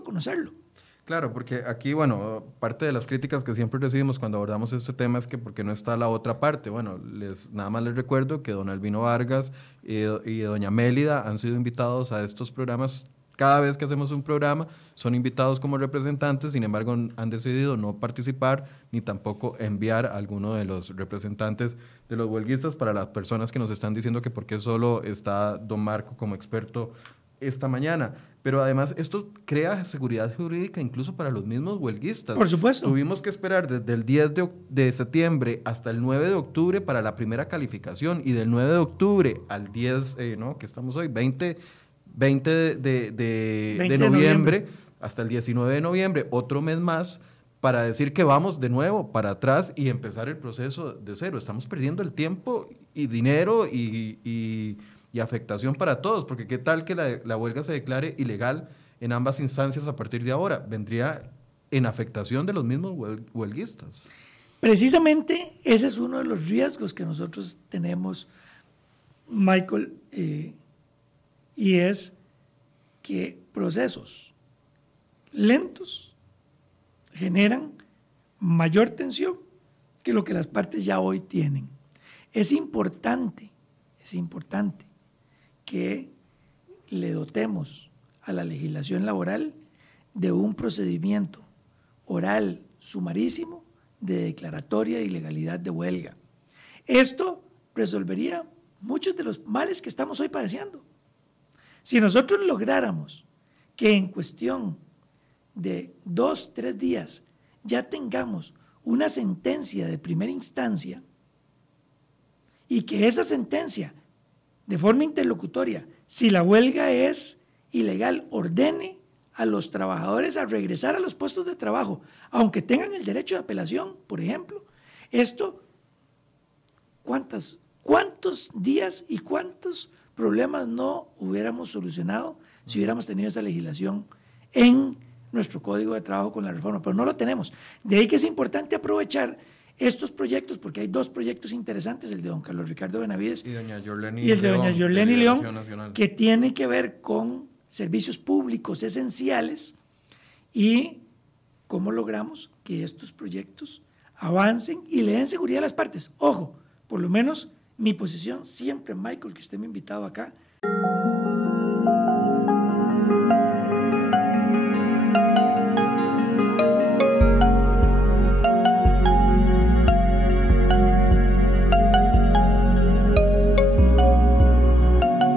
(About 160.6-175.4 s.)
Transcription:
160.63 F#3 G#3 A#3 C#4 G#4 A#4 F6
160.84 F3 F#5
161.04 A#3
161.25 G#4
161.46 F4
161.87 G#4 F5
162.07 F4 F#5
162.48 G#4 G#5
162.69 F4
162.89 A#3
163.10 G#4
163.30 F3 F5
163.51 A#3
163.71 G#4
163.92 G#4 A#4
164.13 C#4 F#5
164.33 A#3
164.54 G#4
164.74 F4
165.15 G#4 F5
165.36 F4 F#5
165.77 G#4 G#5
165.98 F4
166.18 A#3
166.38 G#4
166.59 F4 D#5
166.80 A#3
167.00 G#4 C#5
167.21 F#1 F#3 G#3 A#3 F#4 G#4 C#5 F6
167.41 F#5
167.83 F#1
168.44 F5
168.65 F#5
168.85 F#1
169.06 G#5
169.57 A#1
169.88 F#1 F5
170.50 F#1 G#4 A#4
170.70 F#5
171.11 F#1
171.72 F5
171.94 F#5
172.14 F#1
172.35 G#5
173.16 F#1 D#5
173.58 C#5
173.78 B1 D3 F#3 B3 D4 F#4 C#5
173.98 F#5
174.40 B1
175.02 F5
175.21 F#5

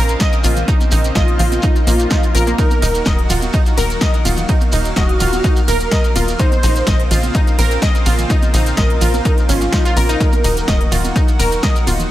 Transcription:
Already playing: A#1 C#3 A#3 C4 F4
0.09 closed hi-hat, shekere
0.20 D#5, kick, snare, closed hi-hat, shekere
0.32 closed hi-hat, shekere
0.44 A#1 F4, open hi-hat, high conga, shekere
0.56 closed hi-hat, low conga, shekere
0.68 D#4, kick, closed hi-hat, shekere
0.81 closed hi-hat, high conga, shekere
0.91 A#1 D#4, open hi-hat, shekere
1.04 closed hi-hat, shekere
1.15 A#1 F4 D#5, kick, snare, closed hi-hat, high conga, shekere
1.28 closed hi-hat
1.39 A#1 F4, open hi-hat, low conga, shekere
1.52 closed hi-hat, high conga, shekere
1.62 D#4, kick, closed hi-hat, shekere
1.76 closed hi-hat, shekere
1.87 A#1 A#3 F4, open hi-hat, high conga, shekere
1.99 closed hi-hat, shekere
2.10 D#4, kick, snare, closed hi-hat, shekere
2.23 closed hi-hat, shekere
2.35 A#1 A#4, open hi-hat, high conga, shekere
2.47 A#3, closed hi-hat, shekere
2.58 D#3 F#3 A#3 D#4 F#4 A#4, kick, closed hi-hat, ride, low conga, shekere
2.71 closed hi-hat, high conga, shekere
2.82 D#1 D#4, open hi-hat, ride, shekere
2.94 closed hi-hat, shekere
3.05 D#1 D#5, kick, snare, closed hi-hat, ride, high conga, shekere
3.19 closed hi-hat
3.30 D#1 F4, open hi-hat, ride, low conga, shekere
3.42 closed hi-hat, high conga, shekere
3.53 D#4, kick, closed hi-hat, ride, shekere
3.66 closed hi-hat, shekere
3.77 D#1 A#4, open hi-hat, ride, high conga, shekere
3.90 closed hi-hat, shekere
4.01 D#5, kick, snare, closed hi-hat, ride, shekere
4.14 closed hi-hat, shekere
4.25 D#1 F4, open hi-hat, ride, high conga, shekere
4.37 closed hi-hat, low conga, shekere
4.48 D#4 F5, kick, closed hi-hat, ride, shekere
4.61 closed hi-hat, high conga, shekere
4.72 D#1 D#4, open hi-hat, ride, shekere
4.85 closed hi-hat, shekere
4.96 D#1 F#4 D#5, kick, snare, closed hi-hat, ride, high conga, shekere
5.09 closed hi-hat
5.20 D#1 F4, open hi-hat, ride, low conga, shekere
5.33 closed hi-hat, high conga, shekere
5.44 D#4, kick, closed hi-hat, ride, shekere
5.56 closed hi-hat, shekere
5.68 D#1 A#4, open hi-hat, ride, high conga, shekere
5.80 closed hi-hat, shekere
5.91 D#5, kick, snare, closed hi-hat, ride, shekere
6.04 closed hi-hat, shekere
6.16 D#1 F4, open hi-hat, ride, high conga, shekere
6.28 closed hi-hat, shekere
6.39 C#3 C4 D#4 F4 C5, kick, closed hi-hat, ride, low conga, shekere
6.52 closed hi-hat, high conga, shekere
6.63 A#1 D#4, open hi-hat, ride, shekere
6.76 closed hi-hat, shekere
6.87 A#1 D#5, kick, snare, closed hi-hat, ride, high conga, shekere
7.00 closed hi-hat
7.11 A#1 F4, open hi-hat, ride, low conga, shekere
7.22 closed hi-hat, high conga, shekere
7.34 D#4, kick, closed hi-hat, ride, shekere
7.47 closed hi-hat, shekere
7.59 A#1 A#4, open hi-hat, ride, high conga, shekere
7.71 closed hi-hat, shekere
7.82 D#5, kick, snare, closed hi-hat, ride, shekere
7.95 closed hi-hat, shekere
8.06 A#1 F4, open hi-hat, ride, high conga, shekere
8.18 closed hi-hat, low conga, shekere
8.30 D#4, kick, closed hi-hat, ride, low conga, shekere
8.42 closed hi-hat, high conga, shekere
8.54 A#1 D#4, open hi-hat, ride, shekere
8.66 closed hi-hat, shekere
8.77 A#1 A#4 D#5, kick, snare, closed hi-hat, ride, high conga, shekere
8.90 closed hi-hat
9.01 A#1 F4, open hi-hat, ride, low conga, shekere
9.14 closed hi-hat, high conga, shekere
9.25 D#4, kick, closed hi-hat, ride, shekere
9.38 closed hi-hat, shekere
9.49 G#1 C#4 F4, open hi-hat, ride, high conga, shekere
9.61 snare, closed hi-hat, shekere
9.72 D#4, kick, snare, closed hi-hat, ride, shekere
9.85 F4, closed hi-hat, shekere
9.97 A#1 A#4, open hi-hat, ride, high conga, shekere
10.09 D#4, closed hi-hat, shekere
10.20 D#3 F#3 D#4 F#4 A#4, kick, closed hi-hat, ride, low conga, shekere
10.32 closed hi-hat, high conga, shekere
10.44 D#1 D#4, open hi-hat, ride, shekere
10.57 closed hi-hat, shekere
10.68 D#1 D#5, kick, snare, closed hi-hat, ride, high conga, shekere
10.81 closed hi-hat
10.92 D#1 F4, open hi-hat, ride, low conga, shekere
11.04 closed hi-hat, high conga, shekere
11.16 D#4, kick, closed hi-hat, ride, shekere
11.28 closed hi-hat, shekere
11.39 D#1 A#4, open hi-hat, ride, high conga, shekere
11.52 closed hi-hat, shekere
11.63 D#5, kick, snare, closed hi-hat, ride, shekere
11.76 closed hi-hat, shekere
11.87 D#1 F4, open hi-hat, ride, high conga, shekere
12.00 closed hi-hat, low conga, shekere

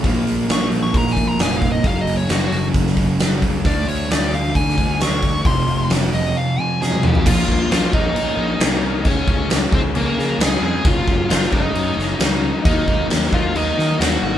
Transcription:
0.02 A#1 A#2 F3 A#3, kick, open hi-hat
0.07 A#3
0.27 A#1, open hi-hat
0.49 A#1 C#6, snare, open hi-hat
0.72 A#1, open hi-hat
0.83 C#6
0.94 A#1 A#5, kick, open hi-hat
1.07 snare
1.12 A#3 G#5
1.17 A#1 A#2 F3, kick, open hi-hat
1.28 A#5
1.39 F1 A#2 F3 A#3 G#5, snare, open hi-hat
1.57 F5
1.62 kick, open hi-hat
1.72 D#5
1.83 F#1 F#2 C#3 F#3, kick, open hi-hat
1.87 F#3 F5
2.01 D#5
2.06 F#1, open hi-hat
2.17 C#5
2.29 F#1 F#4, snare, open hi-hat
2.45 F#4
2.51 F#1, open hi-hat
2.74 F#1, kick, open hi-hat
2.86 snare
2.97 F#1 F#2 C#3 F#3, kick, open hi-hat
3.18 F#1 F#2 C#3, snare, open hi-hat
3.22 F#3
3.42 C#2, kick, open hi-hat
3.64 D2 D3 A3 D4 D5, kick, open hi-hat
3.87 D2 C#5, open hi-hat
4.08 D2 D5, snare, open hi-hat
4.31 D2 F5, open hi-hat
4.55 D2 G#5, kick, open hi-hat
4.69 snare
4.77 D2 D3 A3 D4, kick, open hi-hat
5.00 D2 D3 A3 D4 C#6, snare, open hi-hat
5.22 kick, open hi-hat
5.44 F1 F2 C3 F3 C6, kick, open hi-hat
5.67 F1, open hi-hat
5.90 F1, snare, open hi-hat
6.13 F1 D#5, open hi-hat
6.37 F5
6.57 F2 C3 F3 G#5
6.80 F2 C3 F3 G#4 G#5, snare
6.92 high tom
7.03 G#4 F5 G#5, mid tom
7.15 floor tom
7.25 A#1 A#2 F3 A#3 C#4 F4 F5, kick, crash
7.47 A#1 F3 A#3 C#4, kick
7.70 A#1 A#2 F3 A#3 C#4 F4 F5, snare, crash
7.93 A#1 A#2 F3 A#3 C#4 D#4 D#5, kick
8.15 A#2 F3 A#3 C#4, crash
8.37 A#1 F3 A#3 C#4
8.60 C2 A#2 F3 A#3 C#4, snare, crash
8.83 F3 A#3 C#4
9.05 C#2 C#3 F3 G#3 C#4 C#5, kick, crash
9.27 C#2 F3 G#3 C#4, kick
9.48 C#2 C#3 F3 G#3, snare, crash
9.53 C#4
9.72 C#2 C#3 F3 G#3 C4 C#4 C5, kick
9.94 C#2 C#3 F3 G#3 A#3 C#4 A#4, crash
10.16 C#3 F3 G#3 C#4, snare
10.39 C#2 C#3 F3 G#3 C#4 G#4, snare, crash
10.43 G#5
10.61 F2 F3 G#3 C#4 G#4 G#5
10.83 F#1 F#2 C#3 F#3 A3 C#4 F4 F5, kick, crash
11.05 F#1 F#3 A3 C#4, kick
11.28 F#1 C#3 F#3 A3 C#4 F4 F5, snare, crash
11.43 snare
11.51 F#1 F#2 C#3 F#3 A3 C#4 D#4 D#5, kick
11.73 F#2 C#3 F#3 A3 C#4, crash
11.97 F#1 F#3 A3 C#4, snare
12.18 C#2 F#2 C#3 F#3 A3 C#4, snare, crash
12.41 F#3 A3 C#4
12.63 D#2 D#3 F#3 A#3 D#4 D#5, kick, crash
12.86 D#2 F#3 A#3 D#4, kick
13.08 D#2 D#3 F#3 A#3 D#4, snare, crash
13.23 snare
13.31 D#2 D#3 F#3 A#3 D#4 F4 F5, kick
13.54 D#2 D#3 F#3 A#3 D#4 D#5, crash
13.76 D#3 F#3 A#3 D#4, snare
13.98 D#2 D#3 F#3 A#3 D#4 F#4 F#5, snare, crash
14.22 G#1 F#3 A#3 D#4 F#4 F#5

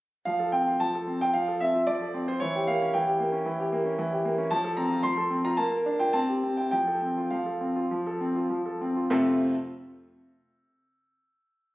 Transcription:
0.25 F3 F5
0.39 A4
0.52 C4 G5
0.68 F4
0.80 F3 A5
0.95 A4
1.07 C4
1.21 F4 G5
1.34 F3 F5
1.48 A4
1.60 C4 E5
1.74 F4
1.87 F3 D5
2.01 A4
2.14 C4
2.28 F4 C5
2.40 E3 C#5
2.55 G4
2.67 A#3 F5
2.82 C#4
2.94 E3 G5
3.07 G4
3.20 A#3
3.32 C#4
3.46 E3
3.59 G4
3.72 A#3
3.85 C#4
3.99 E3
4.12 G4
4.25 A#3
4.38 C#4
4.51 F3 A5
4.64 A4
4.77 C4 A#5
4.91 F4
5.03 F3 C6
5.17 A4
5.30 C4
5.45 F4 A#5
5.57 A#3 A5
5.72 A#4
5.86 D4
5.99 F4 G5
6.13 C4 A5
6.28 G4
6.44 C4
6.57 E4 G5
6.71 F3 G5
6.87 A4
7.02 C4
7.17 F4
7.30 F3 F5
7.46 A4
7.61 C4
7.76 F4
7.91 F3
8.06 A4
8.21 C4
8.36 F4
8.50 F3
8.65 A4
8.81 C4
8.96 F4
9.10 F2 C3 A3 C4 F4 A4

